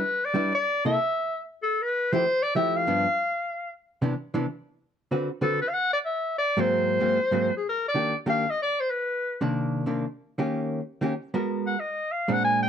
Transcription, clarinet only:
Already playing: B4
0.25 D5
0.55 D5
0.86 E5
1.63 A4
1.82 B4
2.13 C5
2.43 D5
2.56 E5
2.76 F5
5.43 A4
5.61 B4
5.69 F5
5.74 F#5
5.93 D5
6.05 E5
6.38 D5
6.60 C5
7.57 G#4
7.69 A#4
7.88 D5
8.29 F5
8.50 D#5
8.62 D5
8.80 C5
8.90 B4
11.67 F#5
11.80 D#5
12.12 F5
12.33 F#5
12.45 G#5
12.62 G5

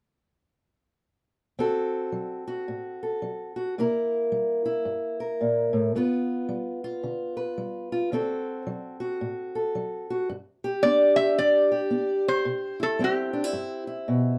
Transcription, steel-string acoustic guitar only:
1.59 D3 C4 F#4 A4
2.12 F#3
2.48 F#4
2.68 A2
3.03 A4
3.22 F#3
3.56 F#4
3.78 C3 A#3 E4 A#4
4.32 G3
4.65 E4
4.85 G2
5.20 A#4
5.41 A#2
5.73 A2
5.95 G2 B3 F4 B4
6.49 G3
6.84 F4
7.03 D3
7.37 B4
7.58 G3
7.92 F4
8.12 D3 C4 F#4 A4
8.67 F#3
9.00 F#4
9.21 A2
9.55 A4
9.75 F#3
10.10 F#4
10.29 G2
10.64 G4
10.84 B3 D4
11.19 G4
11.38 G2
11.72 G4
11.91 B3
12.45 C3
12.80 E4
12.99 G3 C4
13.33 D4
13.44 E4
13.53 G2
13.87 E4
14.08 B2

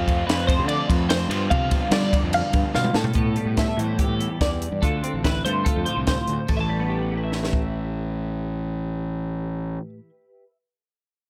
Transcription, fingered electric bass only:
Already playing: F2
0.29 F2
0.59 D3
0.89 F2
1.29 G2
1.52 C3
1.91 G3
2.23 F2
2.53 G2
2.75 B2
2.95 A2
3.16 A2
3.46 A2
3.77 A2
4.08 A2
4.41 E2
4.72 G2
4.82 D2
5.13 A1
5.45 G2
5.77 F2
5.97 C2
6.28 D2
6.48 A1

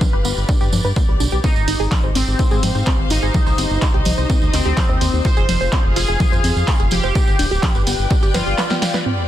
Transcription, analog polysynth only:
1.44 D#4
2.15 C4
3.11 D#4
4.53 C4
5.25 C5
5.96 G#4
6.92 G4
8.34 F4

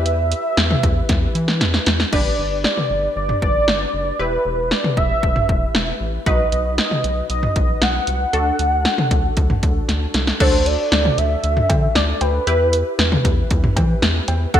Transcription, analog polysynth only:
Already playing: E4 G4 B4
2.13 D4 G4 B4
4.19 E4 G4 B4
6.26 D#4 F#4 B4
8.33 D4 F#4 A4
10.40 D4 F#4 A4
12.47 E4 G4 B4
14.54 D4 F#4 A4

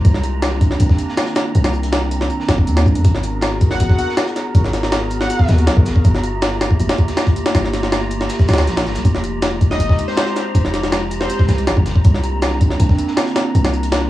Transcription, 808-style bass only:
0.05 C2
0.80 C2
1.55 C2
2.49 G1
2.68 D#2
2.86 C2
2.96 F2
3.05 G#1
3.80 G#1
4.55 G#1
5.49 D#2
5.67 B1
5.77 B1
5.86 G#1
6.05 G1
6.80 G1
7.55 G1
8.49 D2
8.67 A#1
8.86 G1
8.96 C2
9.05 F1
9.80 F1
10.55 F1
11.48 C2
11.67 G#1
11.77 G#1
11.86 F1
12.05 C2
12.80 C2
13.55 C2

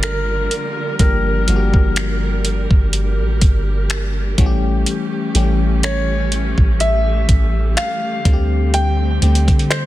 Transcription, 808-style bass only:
Already playing: G1
1.00 G1
1.48 G1
1.74 G1
2.71 G1
3.19 A1
3.42 G1
4.38 A1
5.35 A1
6.58 A1
7.29 A1
8.25 D2
9.22 D2
9.48 D3

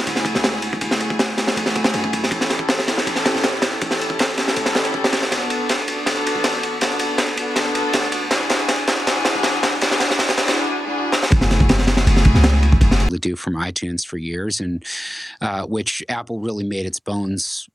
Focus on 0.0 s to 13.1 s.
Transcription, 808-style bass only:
0.06 F#1
0.35 C#2
0.81 F#1
1.56 A1
1.76 F#1
1.94 F#2
2.31 A1
3.06 A1
3.35 E1
3.82 A1
4.56 C#2
4.75 A1
4.94 E1
5.32 D1
6.06 D1
6.35 A1
6.82 D1
7.56 F#1
7.75 D1
7.94 D2
8.31 E1
9.06 E1
9.35 B1
9.82 E1
11.32 F#1
12.06 F#1
12.35 C#2
12.81 F#1

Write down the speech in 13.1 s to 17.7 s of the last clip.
to do from iTunes for years, and uh, which Apple really made its bones